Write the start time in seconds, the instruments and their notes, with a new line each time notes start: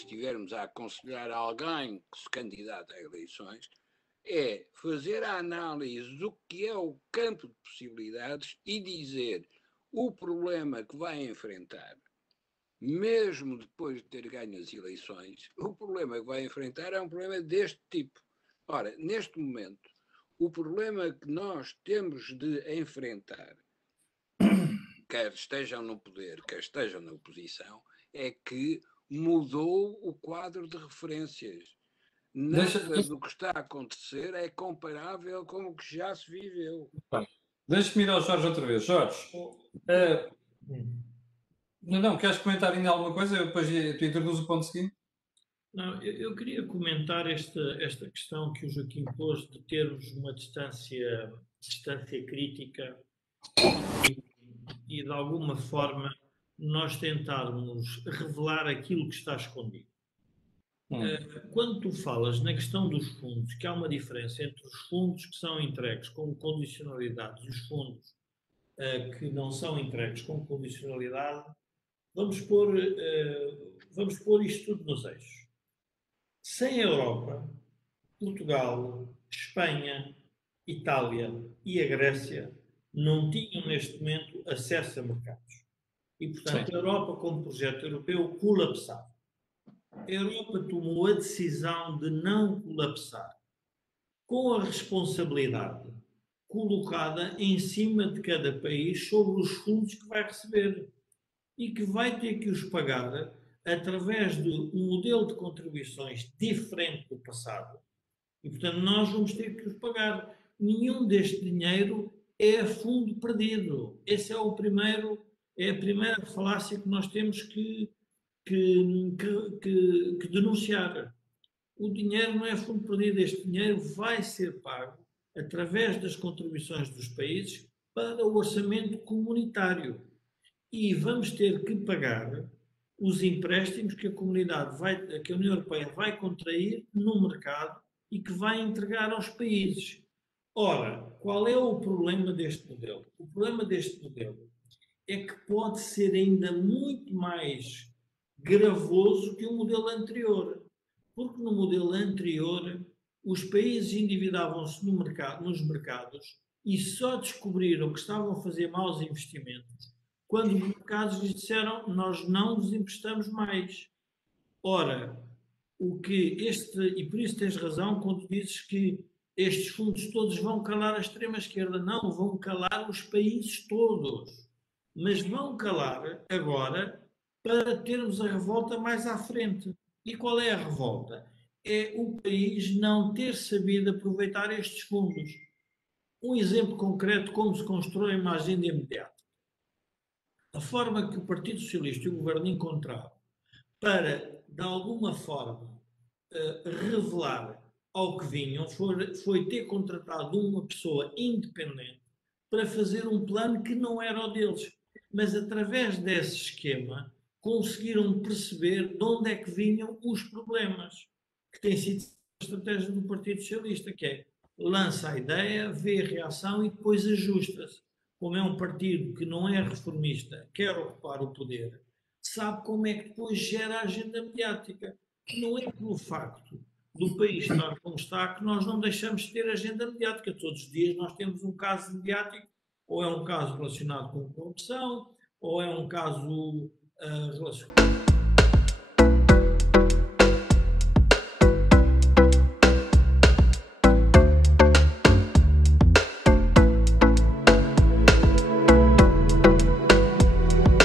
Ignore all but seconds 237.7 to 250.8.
237.77 sub bass G1, synth pluck A3 C#4 E4 B4, cross-stick, snare, closed hi-hat
238.08 sub bass A1, kick, closed hi-hat
238.38 kick, cross-stick, snare, closed hi-hat
238.53 sub bass F#1, kick
238.68 closed hi-hat
238.98 sub bass B1, synth pluck A3 C#4 E4 B4, closed hi-hat
239.29 sub bass E1, synth pluck G3 E4 F#4 B4, kick, closed hi-hat
239.60 closed hi-hat
239.74 sub bass E1, synth pluck G3 E4 F#4 B4
239.90 closed hi-hat
240.19 sub bass G1, synth pluck G3 E4 F#4 B4, cross-stick, snare, closed hi-hat
240.50 sub bass E1, kick, closed hi-hat
240.81 closed hi-hat
240.96 sub bass F#1, kick
241.11 cross-stick, snare, closed hi-hat
241.41 sub bass G1, synth pluck G3 E4 F#4 B4, kick, closed hi-hat
241.71 sub bass C2, synth pluck G3 C4 E4 B4, kick, closed hi-hat
242.02 closed hi-hat
242.17 sub bass C2, synth pluck G3 C4 E4 B4
242.32 closed hi-hat
242.62 sub bass B1, synth pluck G3 C4 E4 B4, cross-stick, snare, closed hi-hat
242.93 sub bass C2, kick, closed hi-hat
243.23 kick, cross-stick, snare, closed hi-hat
243.38 sub bass B1, kick
243.53 closed hi-hat
243.84 sub bass A1, synth pluck G3 C4 E4 B4, closed hi-hat
244.14 sub bass D2, synth pluck A3 D4 F#4 C5, kick, closed hi-hat
244.45 closed hi-hat
244.59 sub bass D2, synth pluck A3 D4 F#4 C5
244.75 snare, closed hi-hat
245.05 sub bass F#2, synth pluck A3 D4 F#4 C5, kick, cross-stick, snare, closed hi-hat
245.35 sub bass D2, kick, closed hi-hat
245.65 closed hi-hat
245.81 sub bass E2, kick
245.95 cross-stick, snare, closed hi-hat
246.26 sub bass E1, synth pluck A3 D4 F#4 C5, kick, closed hi-hat
246.56 sub bass A1, ambient pad C#3 A3 E4 B4, synth pluck A3 C#4 E4 B4, kick, closed hi-hat
246.87 closed hi-hat
247.01 sub bass A1, synth pluck A3 C#4 E4 B4
247.17 closed hi-hat
247.47 sub bass G1, synth pluck A3 C#4 E4 B4, cross-stick, snare, closed hi-hat
247.77 sub bass A1, kick, closed hi-hat
248.08 kick, cross-stick, snare, closed hi-hat
248.23 sub bass F#1, kick
248.38 closed hi-hat
248.68 sub bass B1, synth pluck A3 C#4 E4 B4, closed hi-hat
248.98 sub bass E1, ambient pad E3 G3 F#4, synth pluck G3 E4 F#4 B4, kick, closed hi-hat
249.29 closed hi-hat
249.44 sub bass E1, synth pluck G3 E4 F#4 B4
249.60 closed hi-hat
249.89 sub bass G1, synth pluck G3 E4 F#4 B4, cross-stick, snare, closed hi-hat
250.20 sub bass E1, kick, closed hi-hat
250.50 closed hi-hat
250.66 sub bass F#1, kick
250.80 cross-stick, snare, closed hi-hat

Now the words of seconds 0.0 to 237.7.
estivermos a aconselhar alguém que se candidata a eleições, é fazer a análise do que é o campo de possibilidades e dizer o problema que vai enfrentar mesmo depois de ter ganho as eleições, o problema que vai enfrentar é um problema deste tipo. Ora, neste momento, o problema que nós temos de enfrentar, quer estejam no poder, quer estejam na oposição, é que mudou o quadro de referências. Nada Deixa... do que está a acontecer é comparável com o que já se viveu. Deixa-me ir ao Jorge outra vez. Jorge, uh, não, não, queres comentar ainda alguma coisa? Eu depois tu introduz o ponto seguinte. Não, eu, eu, queria comentar esta, esta questão que o Joaquim pôs de termos uma distância, distância crítica e, e, de alguma forma, nós tentarmos revelar aquilo que está escondido. Hum. Eh, quando tu falas na questão dos fundos, que há uma diferença entre os fundos que são entregues com condicionalidade e os fundos uh, que não são entregues com condicionalidade, Vamos pôr, uh, vamos pôr isto tudo nos eixos. Sem a Europa, Portugal, Espanha, Itália e a Grécia não tinham neste momento acesso a mercados. E, portanto, Sim. a Europa, como projeto europeu, colapsava. A Europa tomou a decisão de não colapsar, com a responsabilidade colocada em cima de cada país sobre os fundos que vai receber e que vai ter que os pagar através de um modelo de contribuições diferente do passado. E, portanto, nós vamos ter que os pagar. Nenhum deste dinheiro é fundo perdido. Esse é o primeiro, é a primeira falácia que nós temos que, que, que, que denunciar. O dinheiro não é fundo perdido, este dinheiro vai ser pago através das contribuições dos países para o orçamento comunitário. E vamos ter que pagar os empréstimos que a comunidade vai, que a União Europeia vai contrair no mercado e que vai entregar aos países. Ora, qual é o problema deste modelo? O problema deste modelo é que pode ser ainda muito mais gravoso que o modelo anterior. Porque no modelo anterior, os países endividavam-se no mercado, nos mercados e só descobriram que estavam a fazer maus investimentos quando os mercados lhes disseram nós não vos emprestamos mais. Ora, o que este, e por isso tens razão quando dizes que estes fundos todos vão calar a extrema-esquerda. Não, vão calar os países todos. Mas vão calar agora para termos a revolta mais à frente. E qual é a revolta? É o país não ter sabido aproveitar estes fundos. Um exemplo concreto como se constrói uma agenda imediata a forma que o Partido Socialista e o Governo encontraram para, de alguma forma, uh, revelar ao que vinham foi ter contratado uma pessoa independente para fazer um plano que não era o deles. Mas, através desse esquema, conseguiram perceber de onde é que vinham os problemas, que tem sido a estratégia do Partido Socialista, que é lança a ideia, vê a reação e depois ajusta-se como é um partido que não é reformista, quer ocupar o poder, sabe como é que depois gera a agenda mediática. Não é pelo facto do país estar como está que nós não deixamos de ter agenda mediática. Todos os dias nós temos um caso mediático, ou é um caso relacionado com corrupção, ou é um caso uh,